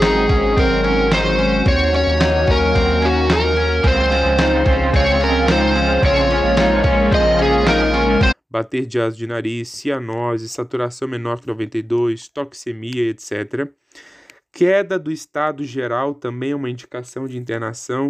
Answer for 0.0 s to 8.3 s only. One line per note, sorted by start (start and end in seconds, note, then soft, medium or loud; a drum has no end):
0.00 0.28 G#1 medium
0.00 1.64 D#3 medium
0.00 1.64 F#3 medium
0.00 1.62 G#3 medium
0.00 1.64 C4 medium
0.00 0.29 D#4 loud
0.00 3.80 F#4 loud
0.00 0.60 G#4 medium
0.00 snare loud
0.00 ride medium
0.00 tambourine medium
0.29 0.56 G#1 medium
0.29 0.56 C#4 medium
0.29 kick loud
0.29 ride soft
0.57 1.62 G#1 loud
0.57 0.84 C4 loud
0.57 1.14 A#4 medium
0.57 kick medium
0.57 ride medium
0.84 1.11 C#4 medium
0.84 ride soft
1.11 1.38 D#4 medium
1.11 1.68 C5 loud
1.11 snare loud
1.11 ride medium
1.11 tambourine medium
1.38 1.66 C#4 medium
1.38 ride soft
1.66 2.05 D#2 loud
1.66 3.82 D#3 medium
1.66 3.82 F#3 medium
1.66 3.82 A#3 medium
1.66 1.93 C4 medium
1.66 3.82 C#4 medium
1.66 1.95 C#5 medium
1.66 kick loud
1.66 ride medium
1.93 2.20 C#4 medium
1.93 2.51 C#5 loud
1.93 ride soft
2.07 2.46 D#2 loud
2.20 2.47 D#4 medium
2.20 snare loud
2.20 ride medium
2.20 tambourine medium
2.47 2.74 D#2 medium
2.47 2.75 C#4 medium
2.47 3.06 A#4 medium
2.47 kick medium
2.47 ride soft
2.75 3.80 D#2 loud
2.75 3.02 C4 loud
2.75 kick medium
2.75 ride medium
3.02 3.29 C#4 medium
3.02 3.32 F#4 medium
3.02 ride soft
3.29 3.56 D#4 medium
3.29 3.87 A#4 medium
3.29 snare loud
3.29 ride medium
3.29 tambourine medium
3.57 3.84 C#4 medium
3.57 ride soft
3.83 4.23 C#2 loud
3.83 4.11 C#3 medium
3.83 8.16 C#3 medium
3.83 8.16 F3 medium
3.83 8.33 G#3 medium
3.83 4.12 G#3 medium
3.83 6.00 C4 medium
3.83 4.11 C4 medium
3.83 4.12 C4 medium
3.83 8.16 F4 loud
3.83 4.09 F4 medium
3.83 kick loud
3.83 ride medium
3.87 4.96 C5 loud
4.10 4.40 C4 medium
4.10 4.39 C#4 medium
4.10 4.38 F4 medium
4.10 ride soft
4.15 4.38 G#3 medium
4.25 4.64 C#2 loud
4.37 4.65 C#3 medium
4.37 4.66 G#3 medium
4.37 4.66 C4 medium
4.37 4.66 D#4 medium
4.37 snare loud
4.37 ride soft
4.37 tambourine medium
4.42 4.63 F4 medium
4.65 4.92 C#2 loud
4.65 4.93 C4 medium
4.65 4.93 C#4 medium
4.65 4.93 F4 medium
4.65 kick loud
4.65 ride soft
4.69 4.92 G#3 soft
4.92 5.99 C#2 medium
4.92 5.20 C#3 medium
4.92 5.21 G#3 medium
4.92 5.20 C4 loud
4.92 5.20 C4 medium
4.92 5.18 F4 medium
4.92 kick medium
4.92 ride medium
4.96 5.23 C#5 loud
5.19 5.48 C4 soft
5.19 5.48 C#4 medium
5.19 5.47 F4 medium
5.19 ride soft
5.23 5.47 G#3 soft
5.23 5.50 A#4 loud
5.46 5.74 C#3 medium
5.46 5.75 G#3 medium
5.46 5.75 C4 medium
5.46 5.75 D#4 medium
5.46 snare loud
5.46 ride medium
5.46 tambourine medium
5.51 5.72 F4 medium
5.51 6.01 C5 loud
5.73 6.03 C4 soft
5.73 6.02 C#4 medium
5.73 6.02 F4 medium
5.73 ride soft
5.78 6.02 G#3 soft
6.01 6.41 A#1 loud
6.01 6.29 A#2 medium
6.01 6.30 F3 medium
6.01 6.30 G#3 medium
6.01 8.19 A#3 medium
6.01 6.30 C4 medium
6.01 6.30 C#4 medium
6.01 6.27 F4 medium
6.01 kick loud
6.01 ride medium
6.06 7.14 C#5 loud
6.28 6.57 C#4 medium
6.28 6.58 C#4 medium
6.28 6.56 F4 medium
6.28 ride soft
6.33 6.56 G#3 medium
6.44 6.82 A#1 medium
6.56 6.84 F3 medium
6.56 6.85 G#3 medium
6.56 6.84 C#4 medium
6.56 6.84 D#4 medium
6.56 snare medium
6.56 ride medium
6.56 tambourine medium
6.61 6.82 F4 medium
6.83 7.10 A#1 medium
6.83 7.11 C#4 medium
6.83 7.12 C#4 medium
6.83 7.11 F4 medium
6.83 kick loud
6.83 ride soft
6.88 7.11 G#3 medium
7.11 8.17 A#1 loud
7.11 7.38 A#2 medium
7.11 7.39 F3 medium
7.11 7.39 G#3 loud
7.11 7.39 C4 loud
7.11 7.39 C#4 medium
7.11 7.37 F4 medium
7.11 7.39 D#5 loud
7.11 kick medium
7.11 ride soft
7.38 7.66 C#4 medium
7.38 7.67 C#4 medium
7.38 7.66 F4 medium
7.38 ride soft
7.42 7.65 G#3 soft
7.42 7.69 G#4 loud
7.65 7.93 F3 medium
7.65 7.94 G#3 medium
7.65 7.93 C#4 medium
7.65 7.93 D#4 medium
7.65 snare loud
7.65 ride medium
7.65 tambourine medium
7.69 7.91 F4 medium
7.69 8.23 A#4 loud
7.92 8.21 C#4 medium
7.92 8.20 F4 medium
7.92 ride soft
7.96 8.21 G#3 soft
8.19 8.33 G#1 loud
8.19 8.33 G#2 medium
8.19 8.33 D#3 medium
8.19 8.33 F#3 medium
8.19 8.33 F#3 loud
8.19 8.33 C4 medium
8.19 8.33 C4 loud
8.19 8.33 C4 medium
8.19 8.33 F#4 loud
8.19 8.33 C5 loud
8.19 kick loud
8.19 ride soft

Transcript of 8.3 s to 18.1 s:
bater de asa de nariz, cianose, saturação menor que 92, toxemia, etc. Queda do estado geral também é uma indicação de internação.